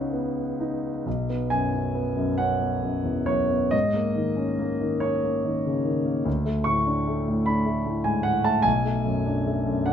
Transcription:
grand piano
Already playing: C#2 B3 C#4 D#4 F#4 F#5
0.13 B3
0.60 D#4
1.06 B1
1.30 B3
1.50 F#2 G#5
1.73 C#4
1.95 B3
2.16 F#2
2.38 C#4 F#5
2.60 B3
2.82 F#2
3.04 E2
3.26 F#2 C#5
3.50 B3
3.71 G#2 D#5
3.94 A#3
4.15 D#3
4.36 C#4
4.59 A#3
4.81 D#3
5.00 C#4 C#5
5.23 A#3
5.45 D#3
5.66 C#3
5.85 D#3
6.06 A#3
6.25 D2
6.45 A3
6.64 A2 C#6
6.86 D4
7.07 A3
7.28 A2
7.46 D4 B5
7.66 A3
7.86 A2
8.04 G#2 G#5
8.23 A2 F#5
8.44 A3 A5
8.62 B1 G#5
8.85 A3
9.05 F#2
9.26 D4
9.47 A3
9.66 F#2
9.86 D4 F#5

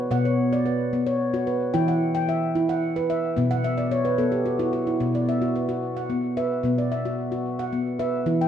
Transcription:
handpan
Already playing: B4
0.11 B2 B3 F#5
0.25 C#5
0.53 D5
0.66 B4
0.93 B3
1.07 C#5
1.34 F#4
1.47 B4
1.74 E3 E4 G5
1.88 F#5
2.15 G5
2.29 E5
2.55 E4
2.69 F#5
2.96 B4
3.10 E5
3.37 B2 B3
3.51 F#5
3.64 E5
3.78 D5
3.91 C#5
4.05 B4
4.18 B3 A4
4.32 G4
4.46 F#4
4.59 E4 F#4
4.73 F#4
4.87 E4
5.00 B2 B3
5.15 D5
5.29 E5
5.42 F#4
5.56 B4
5.69 F#4
5.97 F#5
6.10 B3
6.37 B4 E5
6.63 B2 B3
6.78 D5
6.92 E5
7.05 F#4
7.32 F#4
7.59 F#5
7.73 B3
7.99 B4 E5
8.26 E3 E4
8.41 G5

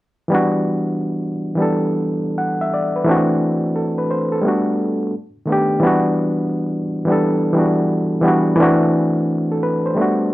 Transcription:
reed electric piano
0.28 E3 G3 B3
0.33 D4 F#4
1.55 E3 G3 B3
1.60 D4 A4
2.38 F#5
2.61 E5
2.74 D5
2.96 B4
3.04 E3 A3 C4
3.09 D4 F#4
3.76 A4
3.98 B4
4.11 C5
4.33 A4
4.42 G3 A3 B3
4.47 D4 F#4
5.45 D#3 A3 B3
5.50 D4 G4
5.80 E3 G3 B3
5.85 D4 F#4
7.05 E3 G3 B3
7.10 D4 A4
7.53 E3 G3 B3
7.58 D4 F#4
8.21 E3 G3 B3
8.26 D4 F#4
8.56 E3 A3 C4
8.60 D4 F#4
9.52 A4
9.63 B4
9.86 C5
9.95 G3 A3 B3
10.00 D4 F#4

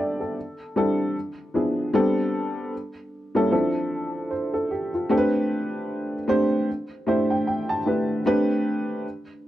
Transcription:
upright piano
Already playing: G3 B3 C4 D4 F4 A4 D5 E5 G5
0.20 A4
0.76 G3 C4 D4 E4 A4
1.54 F3 B3 D4 E4 G#4
1.94 G3 B3 C4 D4 A4
3.35 G3 A#3 C#4 E4 A4
3.51 F3 C4 D4 E4 A4
4.31 C5
4.54 A4
4.71 G4
4.94 F4
5.09 A3 C4 D4 G4 A4
5.17 B4
6.28 A3 C4 D4 G4 C5
7.07 A3 D4 E4 G4 C5 E5
7.30 G5
7.47 G5
7.69 A5
7.86 A3 D4 E4 G4 B4
8.26 A3 C4 D4 G4 B4

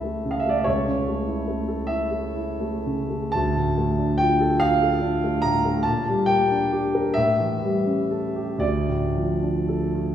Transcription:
grand piano
Already playing: C#2 C#3 A3 E4 A4 E5 A5
0.04 A3
0.25 C#3
0.31 F5
0.40 E5
0.46 A3 D5
0.58 E5
0.64 C#2 C#5
0.88 C#3
1.08 A3
1.27 E4
1.48 A3
1.68 A4
1.87 E4 E5
2.11 A4
2.36 E4
2.60 A3
2.86 C#3
3.09 A3
3.32 D2 A5
3.56 A2
3.77 A3
3.98 D4
4.18 F4 G5
4.41 A4
4.60 F4 F5
4.82 A4
5.01 D4
5.24 A3
5.42 A2 A#5
5.65 A3
5.83 A#2 A5
6.06 G3
6.26 A#3 G5
6.51 D4
6.72 G4
6.95 A#4
7.14 A2 E5
7.40 E3
7.62 G3
7.86 C#4
8.11 A4
8.36 G4
8.58 D2 D5
8.88 A2
9.16 F3
9.42 D4
9.69 A4
9.95 F4

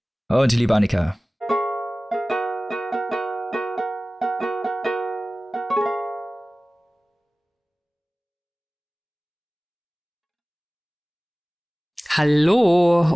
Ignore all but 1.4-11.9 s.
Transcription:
ukulele
1.49 G#4 A#4 C#5 F5
2.11 G#4 A#4 F5
2.30 F#4 A#4 D#5 F#5
2.70 F#4 A#4 D#5 F#5
2.92 F#4 A#4 F#5
3.11 F#4 A#4 D#5 F#5
3.53 F#4 A#4 D#5 F#5
3.78 F#4 A#4 F#5
4.21 F#4 A#4 F#5
4.40 F#4 A#4 D#5 F#5
4.64 F#4 A#4 F#5
4.84 F#4 A#4 D#5 F#5
5.54 F#4 A#4 F#5
5.70 C#5
5.76 G#4
5.81 A#4
5.86 F5

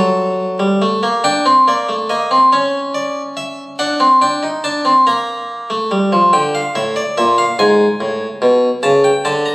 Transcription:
harpsichord
Already playing: F#3 A4
0.59 G3
0.82 A3
1.03 A#3
1.24 D4 G5
1.46 C4
1.68 A#3 D5
1.89 A3
2.10 A#3 D#5
2.31 C4
2.52 C#4 C#5
2.94 D5
3.37 E5
3.79 D4 F#5
4.00 C4
4.22 D4 G5
4.43 D#4
4.64 D4 A5
4.85 C4
5.07 A#3 A#5
5.70 A3
5.91 G3
6.12 F3
6.33 D3 G5
6.55 F5
6.75 A2 E5
6.96 D5
7.18 A#2 E5
7.38 F5
7.59 G#2 G#5
8.01 A2
8.42 B2
8.83 C#3 A5
9.04 G5
9.25 D3 A5
9.46 A#5

